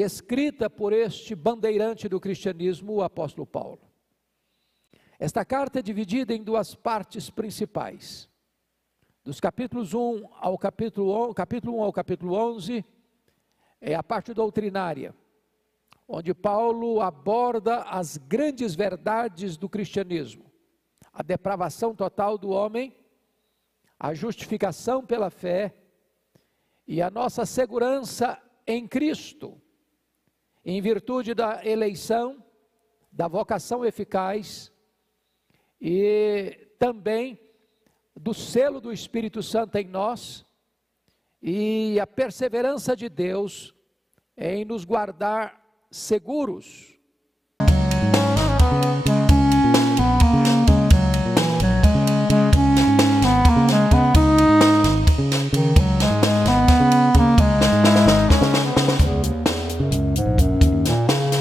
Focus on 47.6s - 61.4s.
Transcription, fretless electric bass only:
47.68 C#2
48.02 G#2
48.36 G#1
48.71 C#3
49.06 C#3
49.29 C#2
49.64 A#2
49.99 A#1
50.33 C#3
50.68 C#3
50.91 C#2
51.25 A#2
51.60 A#1
51.94 C#3
52.30 C#3
52.53 C#2
52.87 G#2
53.22 G#1
53.56 C#3
53.91 C#3
54.15 C#2
54.48 G#2
54.84 G#1
55.18 C#3
55.53 C#3
55.76 C#2
56.10 G#2
56.45 G#1
56.80 C#3
57.15 C#3
57.38 C#2
57.72 G#2
58.06 G#1
58.41 C#3
58.77 C#3
58.99 C#2
59.11 C#2
59.80 C#3
59.91 C#2
60.26 A#1
60.61 D#2
60.72 D#2

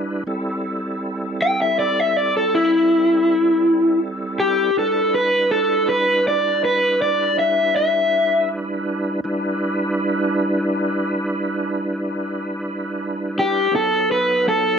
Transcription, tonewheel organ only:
Already playing: G3 D4 E4 B4
0.27 G3 C4 E4 A4
4.77 G3 D4 E4 B4
9.24 G3 D4 E4 B4
13.72 F#3 B3 D#4 A4

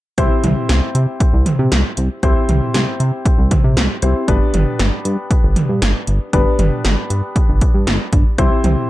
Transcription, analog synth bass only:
0.18 C2
0.44 C2
0.69 C2
0.95 C3
1.33 C2
1.59 C3
1.72 C2
1.97 C2
2.23 C2
2.49 C2
2.74 C2
3.00 C3
3.38 C2
3.64 C3
3.77 C2
4.03 C2
4.28 G1
4.54 G1
4.80 G1
5.05 G2
5.44 G1
5.69 G2
5.82 G1
6.08 G1
6.33 G1
6.59 G1
6.85 G1
7.10 G2
7.49 G1
7.74 G2
7.87 G1
8.13 G1
8.38 C2
8.64 C2

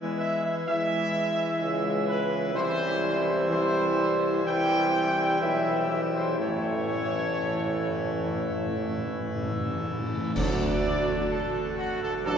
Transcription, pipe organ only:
Already playing: E3 G#3 E4 E5
2.54 E3 G3 E4 E5
6.39 E3 A3 E4 E5
10.35 D3 A3 F#4 A4

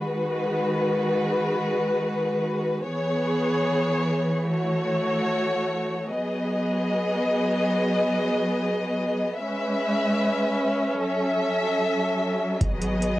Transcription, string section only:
Already playing: D#3 G#3 F#4 B4
2.82 E3 B3 G#4 C#5
4.45 A3 F#4 C#5
6.08 F#3 B3 G#4 D#5
9.35 G#3 C#4 B4 E5
10.98 F#3 A4 E5
12.61 B3 G#4 D#5

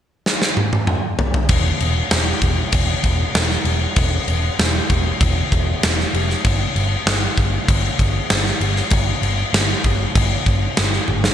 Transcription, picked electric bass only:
1.49 E1
1.81 E1
2.11 E1
2.41 E1
2.73 E1
3.03 E1
3.35 E1
3.65 E1
3.97 E1
4.28 E1
4.59 E1
4.90 E1
5.21 E1
5.52 E1
5.84 E1
6.14 F1
6.45 G1
6.76 G1
7.06 G1
7.38 G1
7.69 G1
7.99 G1
8.31 G1
8.61 G1
8.91 G1
9.22 G1
9.53 G1
9.84 G1
10.15 G1
10.46 G1
10.79 G1
11.09 G1

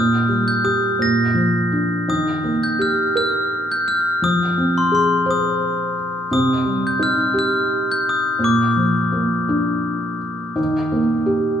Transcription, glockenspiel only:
Already playing: D#6
0.48 G6
0.65 D#6
1.02 A#6
2.10 D#6
2.63 G6
2.82 F6
3.17 F6
3.71 G6
3.88 F6
4.24 D#6
4.78 C6
4.95 C6
5.31 D#6
6.33 D#6
6.87 G6
7.03 F6
7.39 F6
7.92 G6
8.09 D#6
8.44 D6

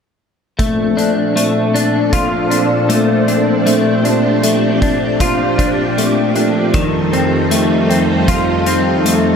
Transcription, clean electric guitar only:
0.59 A3
0.97 D4
1.36 A3
1.74 D4
2.13 F4
2.50 D4
2.89 A3
3.28 D4
3.66 A3
4.05 D4
4.43 A3
4.82 D4
5.21 F4
5.58 D4
5.98 A3
6.36 D4
6.74 D#3
7.13 C4
7.51 A3
7.90 C4
8.28 F4
8.67 C4
9.05 A3

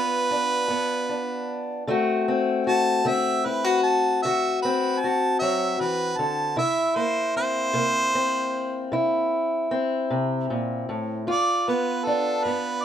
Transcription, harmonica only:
Already playing: B4
2.67 A5
3.09 E5
3.46 B4
3.83 A5
4.23 E5
4.62 B4
5.01 A5
5.39 E5
5.81 B4
6.18 A5
6.59 E5
6.96 C5
7.37 C5
11.31 D5
11.69 B4
12.05 A4
12.44 B4

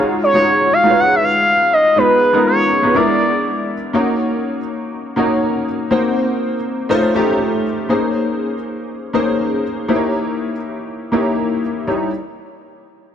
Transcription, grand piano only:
Already playing: G#3 D#4 F4 F#4 C#5
0.34 G#3 D#4 F4 F#4 C#5
0.83 G#3 D#4 F4 F#4 B4
0.90 C#5
1.96 G#3 B3 D#4 F4 B4
2.33 G#3 B3 D#4 F4 A#4
2.82 G#3 B3 D#4 F4 B4
2.95 G#3 B3 D4 E4 A#4
3.93 A#3 C#4 D#4 F#4 C#5
5.16 A#3 C#4 D#4 F#4 C#5
5.91 A#3 C4 D#4 F#4 C5
6.89 A3 C#4 D#4 F4 C5
7.15 A3 C#4 D#4 F4 G4
7.89 A#3 C#4 D#4 G#4 C5
9.13 A#3 C#4 D#4 G#4 C5
9.88 A#3 D#4 E4 G4 C5
9.95 C#5
11.12 A#3 D#4 E4 G4 C#5
11.87 G3 D#4 E4 C#5

